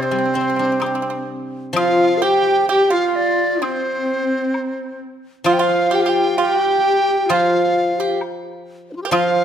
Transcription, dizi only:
0.00 1.29 C5 medium
1.75 2.25 F5 medium
2.23 2.69 G5 medium
2.69 2.92 G5 medium
2.90 3.08 F5 medium
3.08 3.17 F5 medium
3.16 3.64 D5 medium
3.63 5.01 C5 medium
5.47 5.55 F5 medium
5.53 5.63 G5 medium
5.61 5.97 F5 loud
5.95 6.02 G5 medium
6.01 6.10 F5 medium
6.09 6.40 G5 loud
6.42 7.35 G5 loud
7.34 8.23 F5 medium
8.90 8.96 D4 soft
8.90 8.92 C5 soft
8.96 9.02 F4 soft
9.02 9.04 G4 soft
9.02 9.07 A#4 medium
9.08 9.10 C5 medium
9.08 9.13 D5 medium
9.13 9.45 F5 loud

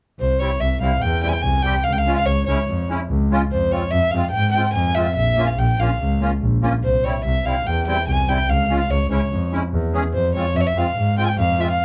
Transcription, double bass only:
0.19 0.44 C2 medium
0.60 0.73 C2 medium
0.82 0.94 C2 medium
1.02 1.27 E2 medium
1.43 1.69 C2 medium
1.86 2.11 C#2 medium
2.27 2.40 C#2 medium
2.47 2.60 C#2 medium
2.68 2.93 F2 medium
3.09 3.35 C#2 medium
3.51 3.76 F2 medium
3.92 4.05 F2 medium
4.13 4.26 F2 medium
4.34 4.59 G#2 medium
4.74 5.00 F2 medium
5.16 5.41 A#1 medium
5.57 5.70 A#1 medium
5.78 5.91 A#1 medium
5.99 6.24 C#2 medium
6.41 6.66 A#1 medium
6.82 7.07 C2 medium
7.25 7.37 C2 loud
7.45 7.58 C2 medium
7.66 7.91 E2 medium
8.07 8.32 C2 medium
8.48 8.73 C#2 medium
8.89 9.02 C#2 medium
9.10 9.23 C#2 medium
9.31 9.56 F2 medium
9.73 9.97 E2 medium
10.14 10.39 F2 medium
10.54 10.67 F2 medium
10.76 10.88 F2 medium
10.97 11.21 G#2 medium
11.37 11.62 F2 medium

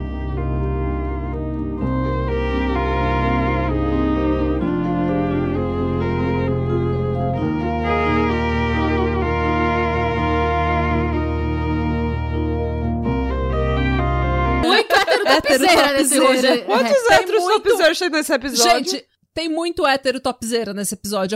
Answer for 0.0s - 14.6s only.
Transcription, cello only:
0.00 0.38 G4 medium
0.37 1.34 F4 soft
1.33 1.81 D#4 soft
2.30 2.77 G4 medium
2.76 3.71 F4 medium
3.69 4.62 D#4 medium
4.62 5.59 D4 medium
5.57 6.94 C4 medium
7.85 8.32 G#4 loud
8.30 9.23 G4 medium
9.21 10.16 F4 loud
10.17 11.16 F4 loud
11.14 12.11 D#4 medium
13.53 14.00 G4 medium
13.99 14.63 F4 medium

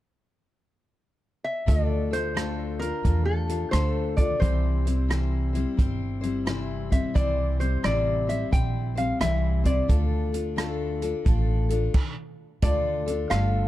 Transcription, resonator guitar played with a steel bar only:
1.44 1.69 E5 medium
1.68 1.86 D#5 medium
1.86 2.13 D5 medium
2.13 2.79 C5 medium
2.79 3.25 A#4 medium
3.25 3.74 A4 medium
3.71 4.16 C5 medium
4.17 4.39 D5 medium
4.40 5.73 C5 medium
6.92 7.16 E5 medium
7.15 7.57 D5 medium
7.60 7.85 C5 medium
7.85 8.26 D5 medium
8.29 8.52 E5 medium
8.52 8.94 G5 medium
8.98 9.20 F5 medium
9.21 9.62 E5 medium
9.66 11.91 D5 medium
12.63 13.33 D5 medium
13.30 13.68 F5 medium

